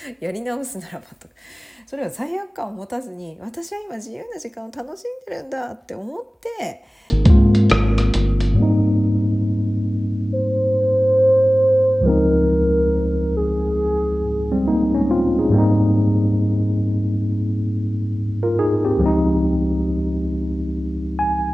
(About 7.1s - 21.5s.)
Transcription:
7.10 7.26 G#1 medium
7.10 8.53 C3 medium
7.10 7.21 G#3 medium
7.10 7.23 A#3 medium
7.10 8.53 A#3 medium
7.10 7.24 C4 medium
7.10 8.53 C4 medium
7.10 7.25 D#4 medium
7.10 7.67 G#4 medium
7.10 8.53 A#4 medium
7.10 closed hi-hat soft
7.25 7.68 G#2 loud
7.25 8.57 G#3 medium
7.25 8.57 A#3 medium
7.25 8.58 C4 medium
7.25 kick loud
7.25 closed hi-hat medium
7.30 8.59 F4 medium
7.55 closed hi-hat soft
7.70 8.12 G#1 loud
7.70 cross-stick medium
7.70 closed hi-hat medium
7.98 cross-stick soft
7.98 closed hi-hat soft
8.14 8.55 G1 medium
8.14 closed hi-hat medium
8.41 closed hi-hat medium
8.54 11.99 G#2 medium
8.54 12.00 G3 medium
8.58 12.02 A#3 medium
8.58 12.03 C4 soft
8.63 12.04 D#4 medium
10.32 12.07 C5 loud
12.01 15.47 C#2 medium
12.01 15.48 F3 medium
12.05 14.18 G#3 medium
12.05 14.20 C4 medium
12.05 13.36 A#4 loud
12.09 14.21 D#4 medium
13.37 15.06 G#4 medium
14.51 14.66 G3 medium
14.51 14.66 C4 medium
14.68 14.93 A#3 medium
14.68 14.93 D#4 medium
14.95 15.09 G#3 soft
14.95 15.09 C#4 medium
15.11 15.37 C4 medium
15.11 15.36 F4 medium
15.39 15.57 D#4 soft
15.39 15.79 G#4 soft
15.49 18.95 G#2 medium
15.49 18.96 G3 medium
15.54 18.97 A#3 medium
15.54 18.11 C4 medium
15.58 18.12 D#4 medium
18.43 18.57 F4 medium
18.43 18.57 A#4 medium
18.59 18.85 D#4 medium
18.59 18.84 G#4 medium
18.85 19.02 C4 medium
18.85 19.26 G4 medium
18.97 21.54 C#2 medium
18.97 21.54 F3 medium
19.01 21.54 G#3 medium
19.01 21.54 C4 medium
19.05 21.54 D#4 medium
21.19 21.54 G#5 medium

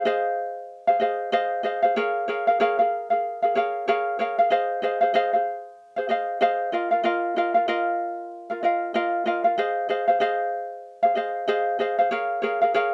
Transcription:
0.05 0.89 G#4 medium
0.05 0.87 C5 medium
0.05 0.88 D#5 medium
0.05 0.87 F5 loud
0.87 1.00 G#4 soft
0.87 0.99 C5 medium
0.87 1.00 F5 medium
1.00 1.32 G#4 medium
1.00 1.32 C5 medium
1.00 1.31 D#5 medium
1.00 1.32 F5 medium
1.32 1.63 G#4 medium
1.32 1.63 C5 medium
1.32 1.62 D#5 medium
1.32 1.64 F5 medium
1.63 1.83 G#4 medium
1.63 1.83 C5 medium
1.63 1.83 D#5 medium
1.63 1.81 F5 medium
1.82 1.95 G#4 soft
1.82 1.97 C5 medium
1.82 1.96 F5 medium
1.96 2.27 G#4 medium
1.96 2.28 A#4 medium
1.96 2.27 C#5 medium
1.96 2.29 F5 medium
2.28 2.48 G#4 medium
2.28 2.47 A#4 medium
2.28 2.47 C#5 medium
2.28 2.46 F5 medium
2.47 2.59 G#4 soft
2.47 2.60 A#4 medium
2.47 2.60 F5 medium
2.60 2.79 G#4 medium
2.60 2.78 A#4 medium
2.60 2.79 C#5 loud
2.60 2.78 F5 medium
2.79 3.11 G#4 soft
2.79 3.10 A#4 medium
2.79 3.09 F5 medium
3.10 3.43 G#4 soft
3.10 3.42 A#4 soft
3.10 3.41 F5 medium
3.42 3.55 G#4 soft
3.42 3.56 A#4 medium
3.42 3.55 F5 medium
3.55 3.87 G#4 medium
3.55 3.87 A#4 medium
3.55 3.86 C#5 medium
3.55 3.88 F5 medium
3.88 4.18 G#4 medium
3.88 4.19 A#4 medium
3.88 4.18 C#5 medium
3.88 4.20 F5 medium
4.19 4.38 G#4 medium
4.19 4.39 A#4 medium
4.19 4.38 C#5 medium
4.19 4.37 F5 medium
4.39 4.50 G#4 medium
4.39 4.51 A#4 medium
4.39 4.51 F5 medium
4.50 4.82 G#4 medium
4.50 4.82 C5 medium
4.50 4.81 D#5 medium
4.50 4.83 F5 medium
4.82 5.02 G#4 medium
4.82 5.01 C5 medium
4.82 5.01 D#5 medium
4.82 5.00 F5 medium
5.01 5.14 G#4 soft
5.01 5.14 C5 medium
5.01 5.14 F5 medium
5.14 5.34 G#4 loud
5.14 5.34 C5 medium
5.14 5.33 D#5 medium
5.14 5.32 F5 loud
5.33 5.97 G#4 soft
5.33 5.97 C5 soft
5.33 5.96 F5 medium
5.96 6.08 G#4 soft
5.96 6.09 C5 medium
5.96 6.08 F5 medium
6.09 6.40 G#4 medium
6.09 6.41 C5 medium
6.09 6.40 D#5 medium
6.09 6.41 F5 medium
6.41 6.72 G#4 medium
6.41 6.73 C5 medium
6.41 6.71 D#5 medium
6.41 6.73 F5 medium
6.72 6.92 F4 medium
6.72 6.91 A#4 medium
6.72 6.92 D#5 medium
6.72 6.90 F5 medium
6.91 7.03 F4 soft
6.91 7.04 A#4 medium
6.91 7.04 F5 medium
7.04 7.35 F4 medium
7.04 7.36 A#4 medium
7.04 7.35 D#5 medium
7.04 7.36 F5 medium
7.36 7.55 F4 medium
7.36 7.55 A#4 medium
7.36 7.55 D#5 medium
7.36 7.53 F5 medium
7.54 7.67 F4 soft
7.54 7.67 A#4 soft
7.54 7.67 F5 medium
7.68 8.51 F4 medium
7.68 8.50 A#4 medium
7.68 8.49 D#5 medium
7.68 8.50 F5 loud
8.50 8.62 F4 soft
8.50 8.63 A#4 soft
8.50 8.63 F5 medium
8.63 8.94 F4 medium
8.63 8.94 A#4 medium
8.63 8.93 D#5 medium
8.63 8.94 F5 medium
8.94 9.25 F4 medium
8.94 9.26 A#4 medium
8.94 9.24 D#5 medium
8.94 9.26 F5 medium
9.26 9.45 F4 medium
9.26 9.44 A#4 medium
9.26 9.45 D#5 medium
9.26 9.43 F5 medium
9.44 9.58 F4 soft
9.44 9.58 A#4 soft
9.44 9.57 F5 medium
9.58 9.88 G#4 medium
9.58 9.89 C5 medium
9.58 9.88 D#5 medium
9.58 9.89 F5 medium
9.89 10.08 G#4 medium
9.89 10.08 C5 medium
9.89 10.08 D#5 medium
9.89 10.06 F5 medium
10.08 10.20 G#4 soft
10.08 10.20 C5 medium
10.08 10.20 F5 medium
10.20 11.05 G#4 medium
10.20 11.03 C5 medium
10.20 11.03 D#5 medium
10.20 11.02 F5 medium
11.03 11.15 G#4 soft
11.03 11.15 C5 medium
11.03 11.16 F5 medium
11.15 11.47 G#4 medium
11.15 11.47 C5 medium
11.15 11.46 D#5 medium
11.15 11.48 F5 medium
11.48 11.79 G#4 medium
11.48 11.79 C5 medium
11.48 11.78 D#5 medium
11.48 11.80 F5 loud
11.79 11.99 G#4 medium
11.79 11.98 C5 medium
11.79 11.98 D#5 medium
11.79 11.97 F5 medium
11.99 12.10 G#4 medium
11.99 12.12 C5 medium
11.99 12.11 F5 medium
12.11 12.42 G#4 medium
12.11 12.42 A#4 medium
12.11 12.41 C#5 medium
12.11 12.43 F5 medium
12.42 12.62 G#4 medium
12.42 12.61 A#4 medium
12.42 12.61 C#5 medium
12.42 12.60 F5 medium
12.62 12.73 G#4 medium
12.62 12.74 A#4 medium
12.62 12.74 F5 medium
12.74 12.94 G#4 medium
12.74 12.94 A#4 medium
12.74 12.94 C#5 medium
12.74 12.94 F5 loud

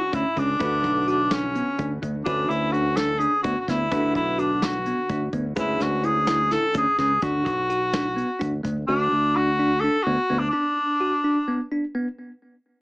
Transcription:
0.00 0.57 D3 medium
0.00 0.57 G#3 medium
0.00 0.57 C#4 medium
0.00 0.15 F#4 medium
0.00 0.58 B4 medium
0.13 0.23 D2 medium
0.13 0.25 C#4 medium
0.13 0.40 E4 medium
0.13 kick medium
0.13 closed hi-hat medium
0.37 0.56 C#2 medium
0.37 0.49 C#4 medium
0.37 1.08 D4 medium
0.37 kick medium
0.37 closed hi-hat medium
0.60 0.84 D2 medium
0.60 2.22 D3 medium
0.60 2.23 A3 medium
0.60 0.84 D4 medium
0.60 2.23 F#4 medium
0.60 2.23 B4 medium
0.60 kick loud
0.60 closed hi-hat medium
0.84 1.60 B1 medium
0.84 kick medium
0.84 closed hi-hat medium
1.08 1.34 D4 medium
1.08 1.20 F#4 medium
1.08 closed hi-hat medium
1.31 2.03 C#4 medium
1.31 1.44 D4 medium
1.31 snare loud
1.31 closed hi-hat medium
1.55 1.67 B3 medium
1.55 closed hi-hat medium
1.79 1.98 D2 medium
1.79 1.91 D4 medium
1.79 kick medium
1.79 closed hi-hat medium
2.02 2.21 D2 medium
2.02 2.14 A3 medium
2.02 kick medium
2.02 closed hi-hat medium
2.25 2.45 D2 medium
2.25 3.88 D3 medium
2.25 3.88 A3 medium
2.25 3.88 C#4 medium
2.25 2.50 D4 medium
2.25 2.50 F#4 medium
2.25 3.89 B4 medium
2.25 kick loud
2.25 closed hi-hat medium
2.49 3.25 D2 medium
2.49 2.73 E4 medium
2.49 closed hi-hat medium
2.72 2.85 D4 medium
2.72 2.98 F#4 medium
2.72 closed hi-hat medium
2.96 3.09 D4 medium
2.96 3.20 A4 medium
2.96 snare loud
2.96 closed hi-hat medium
3.19 3.32 D4 medium
3.19 3.42 G#4 medium
3.19 closed hi-hat medium
3.43 3.54 D2 medium
3.43 3.56 B3 medium
3.43 3.60 F#4 medium
3.43 kick medium
3.43 closed hi-hat medium
3.60 3.71 F#4 medium
3.68 3.87 D2 medium
3.68 3.80 B3 medium
3.68 4.15 E4 medium
3.68 kick medium
3.68 snare soft
3.68 closed hi-hat medium
3.91 4.15 D2 medium
3.91 5.53 D3 medium
3.91 5.54 A3 medium
3.91 4.16 D4 medium
3.91 5.54 F#4 medium
3.91 5.54 B4 medium
3.91 kick loud
3.91 closed hi-hat medium
4.15 4.91 B1 medium
4.15 4.41 E4 medium
4.15 kick medium
4.15 closed hi-hat medium
4.38 4.65 D4 medium
4.38 4.50 F#4 medium
4.38 closed hi-hat medium
4.62 4.74 D4 medium
4.62 5.34 F#4 medium
4.62 snare loud
4.62 closed hi-hat medium
4.86 4.99 B3 medium
4.86 closed hi-hat medium
5.09 5.28 D2 medium
5.09 5.22 D4 medium
5.09 kick medium
5.09 closed hi-hat medium
5.33 5.52 D2 medium
5.33 5.45 B3 medium
5.33 kick medium
5.33 closed hi-hat medium
5.56 5.76 D2 medium
5.56 7.18 D3 medium
5.56 7.19 G#3 medium
5.56 7.18 C#4 medium
5.56 5.83 E4 medium
5.56 5.81 G#4 medium
5.56 7.19 B4 medium
5.56 kick loud
5.56 closed hi-hat medium
5.56 shaker medium
5.80 6.56 D2 medium
5.80 6.07 F#4 medium
5.80 snare soft
5.80 closed hi-hat medium
6.03 6.16 E4 medium
6.03 6.54 G#4 medium
6.03 closed hi-hat medium
6.27 6.39 E4 medium
6.27 snare loud
6.27 closed hi-hat medium
6.27 shaker soft
6.51 6.63 E4 medium
6.51 6.75 A4 medium
6.51 snare soft
6.51 closed hi-hat medium
6.74 6.84 D2 medium
6.74 6.87 C#4 medium
6.74 6.98 G#4 medium
6.74 kick medium
6.74 closed hi-hat medium
6.74 shaker soft
6.98 7.17 C#2 medium
6.98 7.11 C#4 medium
6.98 7.21 G#4 medium
6.98 kick medium
6.98 snare soft
6.98 closed hi-hat medium
7.22 7.46 D2 medium
7.22 7.47 D4 medium
7.22 8.60 F#4 medium
7.22 kick loud
7.22 closed hi-hat medium
7.46 8.22 B1 medium
7.46 kick medium
7.46 closed hi-hat medium
7.70 7.82 F#4 medium
7.70 closed hi-hat medium
7.93 8.06 D4 medium
7.93 snare loud
7.93 closed hi-hat medium
8.16 8.29 B3 medium
8.16 closed hi-hat medium
8.39 8.59 D2 medium
8.39 8.52 D4 medium
8.39 kick loud
8.39 closed hi-hat medium
8.63 8.83 D2 medium
8.63 8.76 A3 medium
8.63 kick medium
8.63 closed hi-hat medium
8.87 9.07 D2 medium
8.87 9.37 D4 medium
8.87 9.12 F#4 medium
9.12 9.87 D2 medium
9.36 9.48 D4 medium
9.36 9.82 F#4 medium
9.59 9.71 D4 medium
9.80 9.96 D4 medium
9.80 10.04 A4 medium
10.03 10.16 D2 medium
10.03 10.19 B3 medium
10.03 10.40 F#4 medium
10.30 10.49 D2 medium
10.30 10.42 B3 medium
10.38 10.49 D4 medium
10.50 11.66 D4 medium
10.50 10.77 D4 medium
11.00 11.13 F#4 medium
11.24 11.36 D4 medium
11.48 11.60 B3 medium
11.71 11.83 D4 medium
11.95 12.07 B3 medium

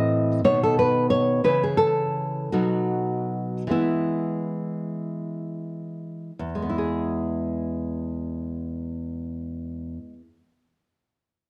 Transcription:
0.00 0.41 A2 medium
0.00 0.40 E3 medium
0.00 0.41 C4 medium
0.00 0.41 D#5 loud
0.44 1.42 B2 medium
0.44 1.41 D#3 medium
0.44 1.41 B3 medium
0.44 0.61 C#5 loud
0.63 0.78 A4 medium
0.79 1.10 B4 loud
1.10 1.43 C#5 medium
1.44 2.49 C#3 medium
1.44 2.48 E3 medium
1.44 2.49 E4 medium
1.44 1.62 B4 medium
1.63 1.80 G#4 medium
1.77 2.48 A4 medium
2.52 3.69 B2 medium
2.52 3.67 F#3 medium
2.52 3.69 D#4 soft
2.52 3.68 F#4 medium
3.67 6.30 E3 medium
3.67 6.31 G#3 soft
3.67 6.32 B3 soft
3.71 5.87 E4 medium
6.39 9.97 E2 medium
6.55 10.13 G#3 soft
6.62 10.20 B3 soft
6.70 10.27 E4 soft
6.78 10.36 G#4 soft

